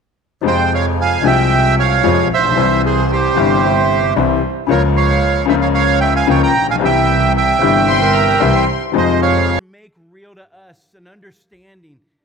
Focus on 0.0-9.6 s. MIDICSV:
0, 0, Header, 1, 6, 480
1, 0, Start_track
1, 0, Key_signature, -4, "minor"
1, 0, Tempo, 530973
1, 403, Time_signature, 4, 2, 24, 8
1, 8672, End_track
2, 0, Start_track
2, 0, Title_t, "Violin section"
2, 0, Program_c, 0, 48
2, 7122, Note_on_c, 0, 84, 85
2, 7344, Note_off_c, 0, 84, 0
2, 7359, Note_on_c, 0, 82, 77
2, 7599, Note_on_c, 0, 84, 77
2, 7600, Note_off_c, 0, 82, 0
2, 7959, Note_off_c, 0, 84, 0
2, 8672, End_track
3, 0, Start_track
3, 0, Title_t, "Bandoneon"
3, 0, Program_c, 1, 23
3, 427, Note_on_c, 1, 79, 77
3, 429, Note_on_c, 1, 72, 65
3, 641, Note_off_c, 1, 72, 0
3, 663, Note_off_c, 1, 79, 0
3, 674, Note_on_c, 1, 77, 71
3, 675, Note_on_c, 1, 73, 55
3, 776, Note_off_c, 1, 77, 0
3, 777, Note_off_c, 1, 73, 0
3, 914, Note_on_c, 1, 80, 81
3, 917, Note_on_c, 1, 77, 60
3, 1126, Note_off_c, 1, 77, 0
3, 1141, Note_on_c, 1, 79, 90
3, 1147, Note_off_c, 1, 80, 0
3, 1150, Note_on_c, 1, 76, 68
3, 1580, Note_off_c, 1, 79, 0
3, 1585, Note_off_c, 1, 76, 0
3, 1623, Note_on_c, 1, 73, 62
3, 1624, Note_on_c, 1, 77, 76
3, 2061, Note_off_c, 1, 73, 0
3, 2062, Note_off_c, 1, 77, 0
3, 2112, Note_on_c, 1, 76, 81
3, 2118, Note_on_c, 1, 72, 60
3, 2546, Note_off_c, 1, 76, 0
3, 2549, Note_off_c, 1, 72, 0
3, 2584, Note_on_c, 1, 68, 52
3, 2588, Note_on_c, 1, 72, 64
3, 2798, Note_off_c, 1, 68, 0
3, 2815, Note_off_c, 1, 72, 0
3, 2817, Note_on_c, 1, 67, 53
3, 2829, Note_on_c, 1, 72, 68
3, 3734, Note_off_c, 1, 67, 0
3, 3740, Note_off_c, 1, 72, 0
3, 4252, Note_on_c, 1, 73, 73
3, 4260, Note_on_c, 1, 70, 58
3, 4358, Note_off_c, 1, 73, 0
3, 4364, Note_off_c, 1, 70, 0
3, 4490, Note_on_c, 1, 77, 75
3, 4494, Note_on_c, 1, 73, 64
3, 4932, Note_off_c, 1, 77, 0
3, 4934, Note_off_c, 1, 73, 0
3, 4964, Note_on_c, 1, 76, 69
3, 4970, Note_on_c, 1, 72, 59
3, 5017, Note_off_c, 1, 76, 0
3, 5022, Note_off_c, 1, 72, 0
3, 5075, Note_on_c, 1, 77, 72
3, 5086, Note_on_c, 1, 73, 56
3, 5131, Note_off_c, 1, 77, 0
3, 5139, Note_off_c, 1, 73, 0
3, 5192, Note_on_c, 1, 77, 89
3, 5194, Note_on_c, 1, 73, 65
3, 5419, Note_off_c, 1, 77, 0
3, 5420, Note_off_c, 1, 73, 0
3, 5429, Note_on_c, 1, 79, 79
3, 5436, Note_on_c, 1, 76, 65
3, 5546, Note_off_c, 1, 79, 0
3, 5550, Note_off_c, 1, 76, 0
3, 5570, Note_on_c, 1, 80, 79
3, 5571, Note_on_c, 1, 77, 63
3, 5677, Note_off_c, 1, 77, 0
3, 5688, Note_off_c, 1, 80, 0
3, 5691, Note_on_c, 1, 79, 74
3, 5700, Note_on_c, 1, 73, 60
3, 5798, Note_off_c, 1, 79, 0
3, 5802, Note_off_c, 1, 73, 0
3, 5810, Note_on_c, 1, 82, 84
3, 5815, Note_on_c, 1, 79, 67
3, 6028, Note_off_c, 1, 82, 0
3, 6030, Note_off_c, 1, 79, 0
3, 6062, Note_on_c, 1, 77, 60
3, 6063, Note_on_c, 1, 80, 80
3, 6111, Note_off_c, 1, 77, 0
3, 6111, Note_off_c, 1, 80, 0
3, 6191, Note_on_c, 1, 79, 85
3, 6192, Note_on_c, 1, 76, 62
3, 6622, Note_off_c, 1, 76, 0
3, 6622, Note_off_c, 1, 79, 0
3, 6664, Note_on_c, 1, 76, 57
3, 6670, Note_on_c, 1, 79, 79
3, 7816, Note_off_c, 1, 76, 0
3, 7819, Note_off_c, 1, 79, 0
3, 8113, Note_on_c, 1, 72, 54
3, 8115, Note_on_c, 1, 75, 69
3, 8320, Note_off_c, 1, 72, 0
3, 8322, Note_off_c, 1, 75, 0
3, 8337, Note_on_c, 1, 73, 53
3, 8337, Note_on_c, 1, 77, 76
3, 8672, Note_off_c, 1, 73, 0
3, 8672, Note_off_c, 1, 77, 0
3, 8672, End_track
4, 0, Start_track
4, 0, Title_t, "Flute"
4, 0, Program_c, 2, 73
4, 3279, Note_on_c, 2, 76, 83
4, 3764, Note_on_c, 2, 72, 74
4, 3778, Note_off_c, 2, 76, 0
4, 4124, Note_off_c, 2, 72, 0
4, 7116, Note_on_c, 2, 72, 84
4, 7229, Note_off_c, 2, 72, 0
4, 7234, Note_on_c, 2, 70, 84
4, 7716, Note_on_c, 2, 72, 71
4, 7730, Note_off_c, 2, 70, 0
4, 7958, Note_off_c, 2, 72, 0
4, 8672, End_track
5, 0, Start_track
5, 0, Title_t, "Upright piano"
5, 0, Program_c, 3, 0
5, 375, Note_on_c, 3, 48, 59
5, 386, Note_on_c, 3, 53, 70
5, 396, Note_on_c, 3, 41, 67
5, 405, Note_on_c, 3, 56, 55
5, 418, Note_on_c, 3, 65, 63
5, 1075, Note_off_c, 3, 48, 0
5, 1085, Note_off_c, 3, 53, 0
5, 1086, Note_off_c, 3, 41, 0
5, 1090, Note_off_c, 3, 56, 0
5, 1096, Note_off_c, 3, 65, 0
5, 1102, Note_on_c, 3, 48, 64
5, 1112, Note_on_c, 3, 53, 60
5, 1115, Note_off_c, 3, 48, 0
5, 1118, Note_on_c, 3, 36, 70
5, 1121, Note_on_c, 3, 48, 75
5, 1128, Note_on_c, 3, 56, 56
5, 1140, Note_on_c, 3, 65, 67
5, 1803, Note_off_c, 3, 53, 0
5, 1806, Note_off_c, 3, 36, 0
5, 1807, Note_off_c, 3, 48, 0
5, 1811, Note_off_c, 3, 56, 0
5, 1817, Note_off_c, 3, 65, 0
5, 1840, Note_on_c, 3, 48, 60
5, 1841, Note_on_c, 3, 53, 72
5, 1842, Note_on_c, 3, 56, 51
5, 1843, Note_on_c, 3, 41, 69
5, 1847, Note_on_c, 3, 65, 70
5, 2044, Note_off_c, 3, 48, 0
5, 2045, Note_off_c, 3, 56, 0
5, 2046, Note_off_c, 3, 41, 0
5, 2047, Note_off_c, 3, 53, 0
5, 2048, Note_off_c, 3, 65, 0
5, 2150, Note_on_c, 3, 33, 43
5, 2208, Note_off_c, 3, 33, 0
5, 2209, Note_on_c, 3, 34, 49
5, 2263, Note_on_c, 3, 35, 54
5, 2267, Note_off_c, 3, 34, 0
5, 2303, Note_on_c, 3, 48, 59
5, 2313, Note_on_c, 3, 52, 57
5, 2317, Note_off_c, 3, 48, 0
5, 2323, Note_on_c, 3, 36, 74
5, 2324, Note_off_c, 3, 35, 0
5, 2325, Note_on_c, 3, 48, 75
5, 2330, Note_on_c, 3, 55, 55
5, 2343, Note_on_c, 3, 64, 64
5, 3003, Note_off_c, 3, 52, 0
5, 3008, Note_off_c, 3, 36, 0
5, 3008, Note_off_c, 3, 48, 0
5, 3011, Note_off_c, 3, 55, 0
5, 3018, Note_off_c, 3, 64, 0
5, 3022, Note_on_c, 3, 48, 65
5, 3039, Note_on_c, 3, 52, 55
5, 3043, Note_on_c, 3, 31, 80
5, 3043, Note_on_c, 3, 43, 74
5, 3050, Note_on_c, 3, 55, 59
5, 3061, Note_on_c, 3, 64, 67
5, 3717, Note_off_c, 3, 48, 0
5, 3725, Note_off_c, 3, 52, 0
5, 3727, Note_off_c, 3, 31, 0
5, 3727, Note_off_c, 3, 43, 0
5, 3731, Note_off_c, 3, 55, 0
5, 3736, Note_off_c, 3, 64, 0
5, 3762, Note_on_c, 3, 48, 71
5, 3763, Note_on_c, 3, 52, 57
5, 3763, Note_on_c, 3, 55, 61
5, 3766, Note_on_c, 3, 36, 76
5, 3769, Note_on_c, 3, 64, 68
5, 3965, Note_off_c, 3, 48, 0
5, 3965, Note_off_c, 3, 52, 0
5, 3965, Note_off_c, 3, 55, 0
5, 3966, Note_off_c, 3, 36, 0
5, 3968, Note_off_c, 3, 64, 0
5, 4219, Note_on_c, 3, 49, 69
5, 4230, Note_on_c, 3, 53, 57
5, 4237, Note_on_c, 3, 37, 74
5, 4246, Note_on_c, 3, 58, 57
5, 4252, Note_on_c, 3, 65, 65
5, 4918, Note_off_c, 3, 49, 0
5, 4919, Note_off_c, 3, 53, 0
5, 4923, Note_off_c, 3, 37, 0
5, 4927, Note_off_c, 3, 58, 0
5, 4930, Note_off_c, 3, 65, 0
5, 4932, Note_on_c, 3, 49, 78
5, 4947, Note_on_c, 3, 53, 62
5, 4952, Note_on_c, 3, 37, 77
5, 4956, Note_on_c, 3, 58, 58
5, 4968, Note_on_c, 3, 65, 73
5, 5637, Note_off_c, 3, 53, 0
5, 5638, Note_off_c, 3, 49, 0
5, 5640, Note_off_c, 3, 37, 0
5, 5642, Note_off_c, 3, 58, 0
5, 5647, Note_off_c, 3, 65, 0
5, 5666, Note_on_c, 3, 49, 74
5, 5670, Note_on_c, 3, 37, 73
5, 5672, Note_on_c, 3, 53, 55
5, 5675, Note_on_c, 3, 65, 69
5, 5677, Note_on_c, 3, 58, 56
5, 5876, Note_off_c, 3, 37, 0
5, 5877, Note_off_c, 3, 53, 0
5, 5878, Note_off_c, 3, 49, 0
5, 5879, Note_off_c, 3, 65, 0
5, 5880, Note_off_c, 3, 58, 0
5, 5978, Note_on_c, 3, 33, 41
5, 6037, Note_on_c, 3, 34, 46
5, 6038, Note_off_c, 3, 33, 0
5, 6098, Note_off_c, 3, 34, 0
5, 6104, Note_on_c, 3, 35, 61
5, 6138, Note_on_c, 3, 48, 73
5, 6149, Note_on_c, 3, 52, 54
5, 6152, Note_on_c, 3, 36, 68
5, 6160, Note_on_c, 3, 55, 57
5, 6161, Note_off_c, 3, 35, 0
5, 6172, Note_on_c, 3, 64, 67
5, 6837, Note_off_c, 3, 52, 0
5, 6839, Note_off_c, 3, 36, 0
5, 6839, Note_off_c, 3, 48, 0
5, 6843, Note_off_c, 3, 55, 0
5, 6849, Note_off_c, 3, 64, 0
5, 6860, Note_on_c, 3, 48, 61
5, 6875, Note_on_c, 3, 43, 70
5, 6875, Note_on_c, 3, 52, 57
5, 6878, Note_on_c, 3, 31, 75
5, 6885, Note_on_c, 3, 55, 61
5, 6898, Note_on_c, 3, 64, 70
5, 7554, Note_off_c, 3, 48, 0
5, 7562, Note_off_c, 3, 43, 0
5, 7562, Note_off_c, 3, 52, 0
5, 7564, Note_off_c, 3, 31, 0
5, 7567, Note_off_c, 3, 55, 0
5, 7574, Note_off_c, 3, 64, 0
5, 7592, Note_on_c, 3, 52, 53
5, 7596, Note_on_c, 3, 36, 71
5, 7596, Note_on_c, 3, 55, 57
5, 7597, Note_on_c, 3, 48, 73
5, 7602, Note_on_c, 3, 64, 66
5, 7797, Note_off_c, 3, 52, 0
5, 7799, Note_off_c, 3, 36, 0
5, 7799, Note_off_c, 3, 55, 0
5, 7800, Note_off_c, 3, 48, 0
5, 7802, Note_off_c, 3, 64, 0
5, 8063, Note_on_c, 3, 48, 61
5, 8077, Note_on_c, 3, 53, 74
5, 8083, Note_on_c, 3, 41, 69
5, 8090, Note_on_c, 3, 56, 59
5, 8100, Note_on_c, 3, 63, 66
5, 8672, Note_off_c, 3, 41, 0
5, 8672, Note_off_c, 3, 48, 0
5, 8672, Note_off_c, 3, 53, 0
5, 8672, Note_off_c, 3, 56, 0
5, 8672, Note_off_c, 3, 63, 0
5, 8672, End_track
6, 0, Start_track
6, 0, Title_t, "Double bass"
6, 0, Program_c, 4, 43
6, 403, Note_on_c, 4, 41, 72
6, 1089, Note_off_c, 4, 41, 0
6, 1126, Note_on_c, 4, 36, 77
6, 1810, Note_off_c, 4, 36, 0
6, 1844, Note_on_c, 4, 41, 77
6, 2046, Note_off_c, 4, 41, 0
6, 2081, Note_on_c, 4, 34, 52
6, 2317, Note_off_c, 4, 34, 0
6, 2323, Note_on_c, 4, 36, 82
6, 3008, Note_off_c, 4, 36, 0
6, 3044, Note_on_c, 4, 31, 74
6, 3728, Note_off_c, 4, 31, 0
6, 3763, Note_on_c, 4, 36, 75
6, 3965, Note_off_c, 4, 36, 0
6, 4236, Note_on_c, 4, 37, 86
6, 4922, Note_off_c, 4, 37, 0
6, 4955, Note_on_c, 4, 37, 77
6, 5641, Note_off_c, 4, 37, 0
6, 5680, Note_on_c, 4, 37, 76
6, 5881, Note_off_c, 4, 37, 0
6, 5916, Note_on_c, 4, 34, 53
6, 6145, Note_off_c, 4, 34, 0
6, 6151, Note_on_c, 4, 36, 81
6, 6838, Note_off_c, 4, 36, 0
6, 6882, Note_on_c, 4, 31, 79
6, 7565, Note_off_c, 4, 31, 0
6, 7610, Note_on_c, 4, 36, 73
6, 7806, Note_off_c, 4, 36, 0
6, 8083, Note_on_c, 4, 41, 82
6, 8672, Note_off_c, 4, 41, 0
6, 8672, End_track
0, 0, End_of_file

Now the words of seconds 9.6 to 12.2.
make real to us an understanding.